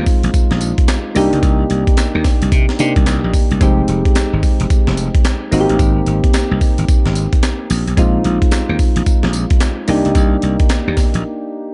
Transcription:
Already playing: synth keys G#3 C4 D#4 F4
0.06 kick, open hi-hat, tambourine
0.23 slap bass A#1, closed hi-hat
0.34 kick, closed hi-hat, tambourine
0.51 slap bass A#1, snare
0.61 closed hi-hat, tambourine
0.78 kick, closed hi-hat
0.88 snare, clap, closed hi-hat, tambourine
1.15 slap bass C2, synth keys A#3 D4 D#4 G4, open hi-hat, tambourine
1.33 slap bass C#2, closed hi-hat
1.43 slap bass C2, kick, closed hi-hat, tambourine
1.70 slap bass C2, closed hi-hat
1.87 kick, closed hi-hat
1.97 snare, clap, closed hi-hat, tambourine
2.15 slap bass D#2
2.24 kick, snare, open hi-hat, tambourine
2.42 slap bass C2, closed hi-hat
2.52 slap bass C3, kick, closed hi-hat, tambourine
2.69 snare
2.79 slap bass C3, synth keys A#3 D4 D#4 G4, closed hi-hat, tambourine
2.96 slap bass C2, kick, closed hi-hat
3.06 slap bass C2, snare, clap, closed hi-hat, tambourine
3.24 slap bass A#1
3.33 kick, open hi-hat, tambourine
3.51 slap bass C2, closed hi-hat
3.61 slap bass F1, synth keys G#3 C4 D#4 G4, kick, closed hi-hat, tambourine
3.88 slap bass F1, closed hi-hat
4.05 kick, closed hi-hat
4.15 snare, clap, closed hi-hat, tambourine
4.33 slap bass G#1
4.43 kick, open hi-hat, tambourine
4.60 slap bass F1, closed hi-hat
4.70 kick, closed hi-hat, tambourine
4.87 slap bass F1, snare
4.97 closed hi-hat, tambourine
5.15 kick, closed hi-hat
5.25 snare, clap, closed hi-hat, tambourine
5.51 slap bass G#1, synth keys A#3 C4 D#4 F#4, open hi-hat, tambourine
5.60 synth keys G4
5.69 slap bass A1, closed hi-hat
5.79 slap bass G#1, kick, closed hi-hat, tambourine
6.06 slap bass G#1, closed hi-hat
6.24 kick, closed hi-hat
6.34 snare, clap, closed hi-hat, tambourine
6.51 slap bass C2
6.61 kick, open hi-hat, tambourine
6.78 slap bass G#1, closed hi-hat
6.88 kick, closed hi-hat, tambourine
7.06 slap bass G#1, snare
7.15 closed hi-hat, tambourine
7.33 kick, closed hi-hat
7.43 snare, clap, closed hi-hat, tambourine
7.70 slap bass A#1, open hi-hat, tambourine
7.87 slap bass B1, closed hi-hat
7.97 slap bass A#1, synth keys G#3 C4 D#4 F4, kick, closed hi-hat, tambourine
8.24 slap bass A#1, closed hi-hat
8.42 kick, closed hi-hat
8.51 snare, clap, closed hi-hat, tambourine
8.69 slap bass D#2
8.79 kick, open hi-hat, tambourine
8.96 slap bass A#1, closed hi-hat
9.06 muted slap bass stroke, kick, closed hi-hat, tambourine
9.23 slap bass A#1, snare
9.33 closed hi-hat, tambourine
9.50 kick, closed hi-hat
9.60 snare, clap, closed hi-hat, tambourine
9.88 slap bass C2, synth keys A#3 D4 D#4 G4, open hi-hat, tambourine
10.05 slap bass C#2, closed hi-hat
10.15 slap bass C2, kick, closed hi-hat, tambourine
10.42 slap bass C2, closed hi-hat
10.60 kick, closed hi-hat
10.69 snare, clap, closed hi-hat, tambourine
10.88 slap bass D#2
10.97 kick, snare, open hi-hat, tambourine
11.14 slap bass A#1, closed hi-hat

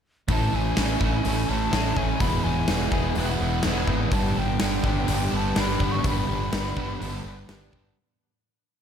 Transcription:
0.28 fretless electric bass A1, overdriven electric guitar A2 E3 A3 C#4 E4, flute A5, kick, open hi-hat
0.52 fretless electric bass A1, clean electric guitar E3, overdriven electric guitar A3 C#4 E4, flute G#5
0.77 fretless electric bass A1, overdriven electric guitar E3 A3 C#4 E4, snare, open hi-hat
1.01 fretless electric bass A1, overdriven electric guitar A3 C#4 E4, flute G#5, kick
1.24 fretless electric bass A1, overdriven electric guitar A2 E3 A3 C#4 E4, open hi-hat
1.48 fretless electric bass A1, overdriven electric guitar A3 C#4 E4, flute A5
1.72 fretless electric bass A1, overdriven electric guitar E3 A3 C#4 E4, clean electric guitar G#4, snare, open hi-hat
1.96 fretless electric bass A1, overdriven electric guitar A3 C#4 E4, flute G#5, kick
2.20 fretless electric bass E1, overdriven electric guitar E2 B2 E3 G#3 B3 E4, clean electric guitar F#3, flute B5, kick, open hi-hat
2.43 fretless electric bass E1, overdriven electric guitar E3 G#3 B3 E4, clean electric guitar F#3, flute G#5
2.67 fretless electric bass E1, overdriven electric guitar E3 G#3 B3 E4, snare, open hi-hat
2.91 fretless electric bass E1, overdriven electric guitar G#3 B3 E4, clean electric guitar G#4, flute G#5, kick
2.95 overdriven electric guitar E3
3.15 fretless electric bass E1, overdriven electric guitar E2 B2 E3 G#3 B3 E4, flute F#5, open hi-hat
3.40 fretless electric bass E1, overdriven electric guitar E3 G#3 B3 E4
3.63 fretless electric bass E1, overdriven electric guitar E3 G#3 B3, clean electric guitar G#4, snare, open hi-hat
3.67 overdriven electric guitar E4
3.87 fretless electric bass G#1, overdriven electric guitar E3 G#3 B3 E4, clean electric guitar D#4, kick
4.11 fretless electric bass G1, overdriven electric guitar G2 D3 G3 B3 D4 G4, flute A5, kick, open hi-hat
4.35 fretless electric bass G1, overdriven electric guitar G3 B3 D4 G4, flute G5
4.59 fretless electric bass G1, overdriven electric guitar D3 G3 B3 D4 G4, snare, open hi-hat
4.84 fretless electric bass G1, overdriven electric guitar G3 B3 D4 G4, flute G5, kick
5.07 fretless electric bass G1, overdriven electric guitar G2 D3 G3 B3 D4 G4, open hi-hat
5.31 fretless electric bass G1, overdriven electric guitar G3 B3 D4 G4
5.36 flute A5
5.55 fretless electric bass G1, overdriven electric guitar D3 G3 B3 D4 G4, snare, open hi-hat
5.60 flute B5
5.80 fretless electric bass G1, overdriven electric guitar G3 B3 D4 G4, kick
5.92 flute C#6
6.04 fretless electric bass G1, overdriven electric guitar G2 D3 G3 B3 D4 G4, kick, open hi-hat
6.08 flute B5
6.28 fretless electric bass G1, overdriven electric guitar G3 B3 D4 G4
6.52 fretless electric bass G1, overdriven electric guitar D3 G3 B3 D4 G4, snare, open hi-hat
6.76 fretless electric bass G1, overdriven electric guitar G3 B3 D4 G4, kick
7.00 fretless electric bass G1, overdriven electric guitar G2 D3 G3 B3 D4 G4, open hi-hat
7.24 fretless electric bass G1, overdriven electric guitar G3 B3 D4 G4
7.47 fretless electric bass G1, overdriven electric guitar D3 G3 B3 D4 G4, snare, open hi-hat
7.72 fretless electric bass G1, overdriven electric guitar G3 B3 D4 G4, kick

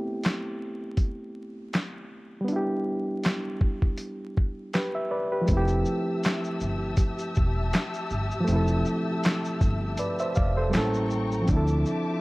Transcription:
Already playing: reed electric piano A3 B3 C4 E4 G4
0.23 snare, clap, closed hi-hat
0.97 kick, closed hi-hat
1.73 snare, clap, closed hi-hat
2.41 reed electric piano G3 B3
2.48 reed electric piano D4, closed hi-hat
2.53 reed electric piano E4 G4
3.24 snare, clap, closed hi-hat
3.61 kick
3.82 kick
3.97 closed hi-hat
4.37 kick
4.73 reed electric piano G4 B4, snare, clap, closed hi-hat
4.95 reed electric piano E5
5.11 reed electric piano B4 D5
5.32 reed electric piano G4 B4
5.41 reed electric piano F3 G#3
5.48 upright bass F1, reed electric piano A3 C4, string section G4 E5 A5 E6, kick, closed hi-hat, shaker
5.53 reed electric piano E4 G4
5.68 shaker
5.85 shaker
6.24 snare, clap, closed hi-hat, shaker
6.44 shaker
6.61 upright bass G1, shaker
6.97 kick, closed hi-hat, shaker
7.19 shaker
7.35 upright bass E1, kick, shaker
7.73 snare, clap, closed hi-hat, shaker
7.94 shaker
8.10 upright bass G1, shaker
8.31 shaker
8.41 reed electric piano F3 A3
8.48 upright bass F1, reed electric piano C4, closed hi-hat, shaker
8.53 reed electric piano E4 A4
8.68 shaker
8.85 shaker
9.24 snare, clap, closed hi-hat, shaker
9.45 shaker
9.61 upright bass G1, kick, shaker
9.97 reed electric piano B4 D5, closed hi-hat, shaker
10.19 reed electric piano C5 E5, shaker
10.35 upright bass F1, reed electric piano D5 F5, kick, shaker
10.57 reed electric piano A4 C5
10.70 reed electric piano G3 A#3 C#4, closed hi-hat, shaker
10.74 upright bass A1, reed electric piano E4 A4, string section A4 G5 A#5 C#6, snare, clap
10.94 shaker
11.10 shaker
11.32 shaker
11.41 reed electric piano F3 C4
11.48 upright bass D2, string section F3 E5 A5 D6, reed electric piano D4, kick, closed hi-hat, shaker
11.53 reed electric piano E4 A4
11.68 shaker
11.86 shaker

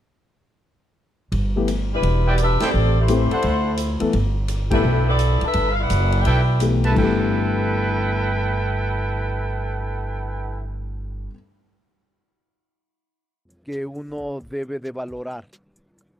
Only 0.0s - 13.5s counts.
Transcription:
1.32 upright bass G1, ride
1.56 grand piano E3 A3 B3 G4
1.68 hi-hat pedal, ride
1.93 saxophone section G3 D4 E4 B4
2.03 upright bass E1, ride
2.27 saxophone section B3 E4 G4 D5, trumpet section E4 B4 D5 G5
2.38 saxophone section G4 B4 E5, hi-hat pedal, ride
2.42 saxophone section D4
2.60 saxophone section C4 A4 D5, trumpet section E4 A4 C5 G5, muted upright bass stroke, snare, ride
2.65 saxophone section G4
2.74 upright bass A1
3.00 saxophone section A3 E4 G4 C5
3.08 grand piano E3 A3 C4 G4, hi-hat pedal, ride
3.30 trumpet section D4 A4 C5 F#5, muted upright bass stroke, ride
3.42 upright bass D2, ride
3.77 hi-hat pedal, ride
4.00 grand piano E3 A3 B3 A4, muted upright bass stroke, ride
4.13 upright bass G1, ride
4.48 hi-hat pedal, ride
4.70 grand piano E3 A3 B3 G4, saxophone section A3 D4 E4 B4, trumpet section E4 A4 B4 G5, kick, ride
4.84 upright bass B1
5.08 saxophone section B3 E4 A4 D5
5.19 hi-hat pedal, ride
5.41 saxophone section D4 A4 B4 E5, muted upright bass stroke, ride
5.53 upright bass G1, ride
5.71 saxophone section F5
5.80 saxophone section E4 B4 D5 F#5
5.90 upright bass F#1, hi-hat pedal, ride
6.12 ride
6.17 saxophone section E4 B4 D5 G5
6.25 upright bass B1, trumpet section E4 A4 B4 G5, ride
6.60 grand piano E3 A3 B3 G4, hi-hat pedal, ride
6.83 trumpet section E4 A4 B4 A5, ride
6.91 grand piano G2 E3
6.96 upright bass G1, grand piano A3, trumpet section E4 A4 B4 G5, kick, crash
7.00 grand piano B3 G4

